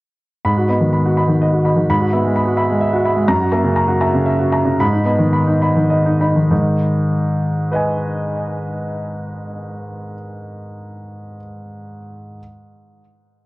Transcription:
0.45 1.85 G#2 soft
0.45 0.65 B5 soft
0.57 0.77 F#4 soft
0.69 1.08 B3 soft
0.69 0.80 D#5 soft
0.69 0.81 B5 soft
0.81 1.01 D#3 soft
0.93 1.13 B5 soft
1.06 1.25 F#4 soft
1.17 1.28 D#5 soft
1.17 1.28 B5 soft
1.28 1.48 D#3 soft
1.42 1.61 D#5 soft
1.53 1.72 F#4 soft
1.65 1.76 D#5 soft
1.65 1.76 B5 soft
1.76 1.89 D#3 soft
1.89 3.26 G#2 soft
1.89 2.08 B5 medium
2.00 2.19 F#4 soft
2.12 2.50 B3 soft
2.12 2.23 E5 soft
2.12 2.23 B5 soft
2.24 2.43 G#3 soft
2.36 2.54 B5 soft
2.45 2.65 F#4 soft
2.56 2.68 E5 soft
2.56 2.69 B5 soft
2.70 2.89 G#3 soft
2.81 3.00 E5 soft
2.93 3.12 F#4 soft
3.04 3.16 E5 soft
3.04 3.16 B5 soft
3.15 3.29 G#3 soft
3.28 4.74 F#2 medium
3.28 3.48 A#5 medium
3.40 3.60 F#4 soft
3.52 3.92 A#3 soft
3.52 3.64 E5 soft
3.52 3.64 A#5 soft
3.63 3.84 C#3 soft
3.76 3.96 A#5 medium
3.88 4.09 F#4 soft
4.01 4.13 E5 soft
4.01 4.13 A#5 medium
4.13 4.34 C#3 soft
4.26 4.47 E5 soft
4.39 4.60 F#4 soft
4.51 4.64 E5 soft
4.51 4.64 A#5 soft
4.65 4.79 C#3 soft
4.80 6.47 G#2 medium
4.80 5.01 B5 medium
4.93 5.14 D#4 soft
5.05 5.50 B3 soft
5.05 5.18 D#5 soft
5.05 5.19 B5 soft
5.19 5.42 D#3 soft
5.33 5.56 B5 soft
5.47 5.70 D#4 soft
5.62 5.75 D#5 soft
5.62 5.75 B5 soft
5.76 6.00 D#3 soft
5.90 6.14 D#5 soft
6.06 6.19 D#4 soft
6.20 6.51 D#4 soft
6.20 6.34 D#5 soft
6.20 6.35 B5 soft
6.36 6.50 D#3 soft
6.51 10.14 G#2 soft
6.51 10.14 D#3 soft
7.71 11.35 B4 soft
7.71 11.36 D#5 soft
7.71 11.39 G#5 soft

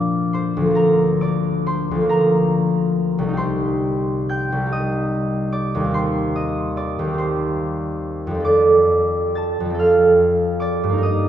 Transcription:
0.00 0.70 A#2 medium
0.00 0.60 F3 medium
0.00 0.65 A#3 medium
0.00 0.70 D4 medium
0.00 0.75 A#4 medium
0.00 1.21 D5 medium
0.00 2.91 F5 medium
0.00 0.74 A#5 medium
0.00 1.20 D6 medium
0.00 2.90 F6 medium
0.33 0.80 C5 medium
0.33 1.07 C6 medium
0.57 1.90 D2 medium
0.61 1.94 F3 medium
0.66 2.00 A#3 soft
0.71 2.03 D4 medium
0.75 2.09 A#4 medium
0.75 2.08 A#5 medium
1.21 3.40 D5 medium
1.21 3.39 D6 medium
1.66 3.37 C5 medium
1.66 2.37 C6 medium
1.91 3.31 D2 medium
1.91 3.33 F3 medium
2.01 3.36 A#3 medium
2.01 3.38 D4 medium
2.09 3.41 A#4 medium
2.09 3.40 A#5 medium
3.18 4.51 C2 medium
3.23 4.55 G3 medium
3.28 4.61 D#4 medium
3.33 4.65 G4 soft
3.33 5.93 C6 medium
3.38 5.94 C5 medium
4.29 8.20 G5 medium
4.29 8.19 G6 medium
4.52 5.87 C2 medium
4.57 5.79 G3 soft
4.62 8.42 D#4 soft
4.66 5.89 G4 soft
4.72 6.35 D#5 medium
4.72 6.34 D#6 medium
5.52 5.97 D5 medium
5.52 6.22 D6 medium
5.75 6.98 D#2 medium
5.80 7.03 G3 soft
5.84 7.07 C4 soft
5.90 7.13 G4 medium
5.94 7.18 C5 medium
5.94 7.17 C6 medium
6.36 8.47 D#5 medium
6.36 8.47 D#6 medium
6.77 8.45 D5 medium
6.77 7.46 D6 medium
6.99 8.37 D#2 medium
7.04 8.40 G3 medium
7.04 8.34 C4 soft
7.14 8.45 G4 soft
7.18 11.08 C5 medium
7.18 11.07 C6 medium
8.27 9.59 F2 medium
8.27 9.64 F3 medium
8.35 9.69 C4 medium
8.40 9.73 A4 medium
8.45 10.61 D5 medium
8.45 10.59 D6 medium
9.35 11.08 A5 medium
9.35 11.07 A6 medium
9.60 10.98 F2 medium
9.65 11.01 F3 medium
9.70 11.03 C4 medium
9.75 11.05 A4 medium
9.79 11.08 F5 medium
9.79 11.08 F6 medium
10.60 11.08 D5 medium
10.60 11.28 D6 medium
10.84 11.28 G2 medium
10.89 11.28 A#3 medium
10.89 11.28 D#4 medium
10.98 11.28 A#4 medium
11.03 11.28 D#5 medium
11.03 11.28 D#6 medium

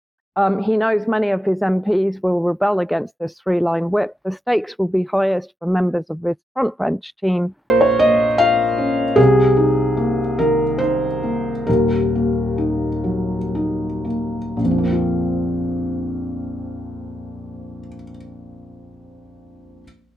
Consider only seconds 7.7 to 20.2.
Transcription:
7.70 9.13 A#1 medium
7.70 9.13 A#2 medium
7.70 7.87 A#3 medium
7.70 8.78 C#4 medium
7.70 8.25 F4 medium
7.70 9.20 A#4 loud
7.70 7.82 C5 loud
7.70 7.81 C#5 loud
7.81 8.01 C#5 loud
7.99 8.63 A#3 medium
7.99 8.39 D#5 loud
8.38 9.02 F4 medium
8.38 9.16 F5 loud
8.78 9.17 C#4 medium
9.16 11.63 C2 medium
9.16 11.63 C3 medium
9.16 10.37 G#4 loud
9.57 10.21 D#4 medium
9.97 10.62 A#3 medium
10.39 11.06 D#3 medium
10.39 10.80 A#4 loud
10.78 11.49 D#4 medium
10.78 11.67 C5 loud
11.23 11.68 A#3 medium
11.67 14.55 D#1 medium
11.67 14.55 D#2 medium
11.67 14.06 A#4 medium
12.15 12.89 A#3 medium
12.58 13.35 D#4 medium
13.04 13.85 F#3 soft
13.55 14.37 D#4 medium
14.05 14.57 A#3 soft
14.57 17.80 A#1 medium
14.64 17.87 F2 medium
14.71 17.94 F3 medium
14.78 18.02 A#3 medium
14.86 18.09 C4 medium
14.93 18.16 F4 medium

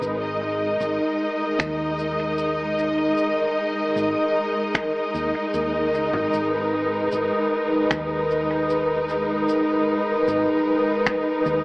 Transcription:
0.00 0.76 G#1 medium
0.00 11.65 G#3 medium
0.00 11.65 D#4 medium
0.00 11.65 A#4 medium
0.00 0.23 B4 medium
0.00 shaker medium
0.19 6.55 D#5 medium
0.80 0.97 G#1 medium
0.80 shaker medium
1.59 3.13 D#2 loud
1.59 finger snap loud
1.59 kick loud
1.59 shaker medium
1.99 shaker soft
2.38 shaker medium
2.78 shaker medium
3.17 shaker medium
3.96 4.13 G#1 medium
3.96 shaker medium
4.74 finger snap loud
4.74 kick loud
4.74 shaker medium
5.14 5.32 D#2 medium
5.14 shaker soft
5.54 5.94 D#2 medium
5.54 shaker medium
5.94 6.11 C#2 medium
5.94 shaker soft
6.13 6.31 G#1 medium
6.13 mid tom medium
6.33 7.08 G#1 medium
6.33 shaker medium
6.51 11.65 B4 medium
7.12 7.29 G#1 medium
7.12 shaker medium
7.91 9.45 D#2 loud
7.91 finger snap loud
7.91 kick loud
7.91 shaker medium
8.31 shaker soft
8.70 shaker medium
9.09 shaker soft
9.49 shaker medium
10.27 10.45 G#1 medium
10.27 shaker medium
11.06 finger snap medium
11.06 kick loud
11.06 shaker medium
11.46 11.63 D#2 medium
11.46 shaker soft

